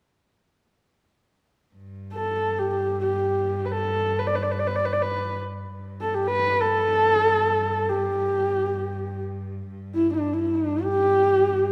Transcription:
1.75 cello G2
2.14 horsehead fiddle A4
2.59 horsehead fiddle G4
3.01 horsehead fiddle G4
3.65 horsehead fiddle B4
3.72 horsehead fiddle A4
4.19 horsehead fiddle B4
4.27 horsehead fiddle D5
4.35 horsehead fiddle B4
4.43 horsehead fiddle D5
4.52 horsehead fiddle B4
4.59 horsehead fiddle D5
4.67 horsehead fiddle B4
4.76 horsehead fiddle D5
4.85 horsehead fiddle B4
4.93 horsehead fiddle D5
5.02 horsehead fiddle B4
5.73 cello G2
6.01 horsehead fiddle A4
6.14 horsehead fiddle G4
6.27 horsehead fiddle B4
6.61 horsehead fiddle A4
7.89 horsehead fiddle G4
9.69 cello G2
9.95 horsehead fiddle E4
10.13 horsehead fiddle D4
10.33 horsehead fiddle E4
10.55 horsehead fiddle D4
10.83 horsehead fiddle G4

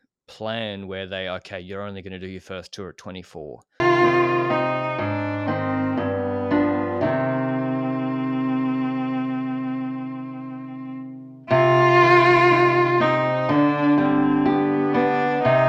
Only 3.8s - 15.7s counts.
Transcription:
Already playing: nylon-string guitar C3 D#3, cello F4
4.03 nylon-string guitar D#3 C4
4.50 nylon-string guitar C4, cello D#4
4.98 nylon-string guitar G#2, cello D4
5.46 nylon-string guitar D#3 C4, cello C4
5.97 nylon-string guitar G2, cello B3
6.04 cello C4
6.12 cello B3
6.51 nylon-string guitar F3 D4
7.01 nylon-string guitar C3 D#3 C4
7.06 cello C4
11.48 nylon-string guitar C3, cello F4
12.02 nylon-string guitar D#3
12.51 nylon-string guitar D#4
13.00 nylon-string guitar C4, cello D#4
13.49 nylon-string guitar D3, cello D4
13.98 nylon-string guitar G3, cello C4
14.46 cello B3, nylon-string guitar G4
14.94 nylon-string guitar B3, cello D4
15.43 nylon-string guitar C3, cello D#4

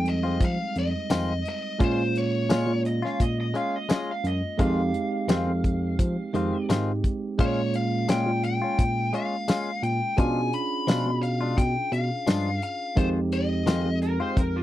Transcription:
Already playing: tine electric piano F2 G3 G#3 C4 D#4
0.05 lead electric guitar D#5, closed hi-hat
0.23 clean electric guitar G#3 C4 F4
0.40 tine electric piano F3, kick, closed hi-hat
0.45 lead electric guitar F5
0.76 tine electric piano F2, lead electric guitar D#5, closed hi-hat
1.10 tine electric piano F2, clean electric guitar D#3 G#3 C4 F4, snare, closed hi-hat, tambourine
1.45 lead electric guitar D#5, closed hi-hat
1.79 tine electric piano A#2 G#3 A#3 C#4 F4, clean electric guitar G#3 C#4 F4, kick, closed hi-hat
1.84 lead electric guitar C5
2.15 lead electric guitar C#5, closed hi-hat
2.49 tine electric piano A#2, clean electric guitar G#3 C#4 F4, snare, closed hi-hat, tambourine
2.67 tine electric piano A#2
2.85 electric slide guitar D#5, closed hi-hat
3.02 clean electric guitar C#4 F4, electric slide guitar F5, snare
3.20 tine electric piano A#2, electric slide guitar D#5, kick, closed hi-hat
3.41 electric slide guitar D#5
3.54 clean electric guitar G#3 C#4 F4, electric slide guitar F5, closed hi-hat
3.76 electric slide guitar D#5
3.89 clean electric guitar G#3 C#4 F4, electric slide guitar D#5, snare, closed hi-hat, tambourine
4.11 electric slide guitar F5
4.24 tine electric piano F#2, electric slide guitar D#5, closed hi-hat
4.58 tine electric piano F2 G#3 C4 D#4 G4, clean electric guitar D#3 G#3 C4 F4, electric slide guitar F5, kick, closed hi-hat
4.94 closed hi-hat
5.28 tine electric piano F2, clean electric guitar D#3 G#3 C4 F4, snare, closed hi-hat, tambourine
5.47 tine electric piano F2
5.64 kick, closed hi-hat
5.99 tine electric piano F3, kick, closed hi-hat
6.33 tine electric piano F2 G#3 C4 D#4 G4, clean electric guitar D#3 G#3 C4 F4, closed hi-hat
6.69 tine electric piano G#2, clean electric guitar D#3 G#3 C4 F4, snare, closed hi-hat, tambourine
7.04 kick, closed hi-hat
7.38 tine electric piano A#2 G#3 A#3 C#4 F4, clean electric guitar G#3 C#4 F4, lead electric guitar C#5, kick, closed hi-hat
7.74 lead electric guitar F5, closed hi-hat
8.09 tine electric piano A#2, clean electric guitar G#3 C#4 F4, lead electric guitar G5, snare, closed hi-hat, tambourine
8.27 tine electric piano A#2
8.44 lead electric guitar G5, closed hi-hat
8.62 clean electric guitar C#4 F4
8.79 tine electric piano A#2, kick, closed hi-hat
9.13 clean electric guitar G#3 C#4 F4, lead electric guitar F5, closed hi-hat
9.48 clean electric guitar G#3 C#4 F4, snare, closed hi-hat, tambourine
9.83 tine electric piano A#2, lead electric guitar G5, closed hi-hat
10.17 tine electric piano B2 C#4 D4 F4 G#4, clean electric guitar F3 G#3 D4 F4, lead electric guitar G#5, kick, closed hi-hat
10.53 lead electric guitar B5, closed hi-hat
10.87 tine electric piano B2, clean electric guitar F3 G#3 D4 F4, snare, closed hi-hat, tambourine
11.06 tine electric piano B2
11.23 lead electric guitar F5, closed hi-hat
11.41 clean electric guitar G#3 D4 F4
11.58 tine electric piano B2, lead electric guitar G5, kick, closed hi-hat
11.92 tine electric piano B2, lead electric guitar F5, closed hi-hat
12.27 tine electric piano G2, clean electric guitar F3 G#3 D4 F4, snare, closed hi-hat, tambourine
12.62 lead electric guitar F5, closed hi-hat
12.96 tine electric piano F2 G#3 C4 D#4 G4, clean electric guitar D#3 G#3 C4 F4, lead electric guitar C5, kick, closed hi-hat
13.32 lead electric guitar D#5, closed hi-hat
13.66 tine electric piano F2, clean electric guitar D#3 G#3 C4 F4, snare, closed hi-hat, tambourine
13.85 tine electric piano F2
14.02 electric slide guitar A#4, closed hi-hat
14.20 clean electric guitar G#3 C4 F4, electric slide guitar C5
14.37 tine electric piano F2, electric slide guitar A#4, kick, closed hi-hat
14.56 electric slide guitar F4

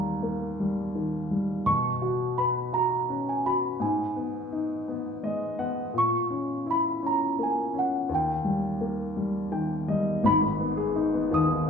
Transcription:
Already playing: grand piano D#2 G3, celesta A#5
0.23 grand piano A#3
0.60 grand piano G3
0.95 grand piano D#3
1.31 grand piano G3
1.66 grand piano B2, celesta C#6
2.02 grand piano F#4
2.38 grand piano B4, celesta B5
2.73 grand piano F#4, celesta A#5
3.10 grand piano C#4
3.29 celesta G#5
3.45 grand piano F#4, celesta B5
3.80 grand piano G#2, celesta G#5
4.16 grand piano B3
4.52 grand piano D#4
4.88 grand piano B3
5.23 grand piano G#3 D#5
5.59 grand piano B3 F#5
5.94 grand piano A#2
5.98 celesta C#6
6.30 grand piano C#4
6.66 grand piano E4
6.71 celesta B5
7.03 grand piano C#4, celesta A#5
7.39 grand piano A#3
7.43 celesta G#5
7.74 grand piano C#4
7.79 celesta F#5
8.09 grand piano D#2
8.14 celesta G5
8.44 grand piano G3
8.81 grand piano A#3
9.17 grand piano G3
9.51 grand piano D#3 G5
9.88 grand piano G3 D#5
10.24 grand piano G#1 G#2, celesta B5
10.42 grand piano D#3
10.60 grand piano B3
10.77 grand piano G#4
10.96 grand piano D#4
11.14 grand piano B3
11.31 grand piano D#2 D#3, celesta D#6
11.49 grand piano D#3

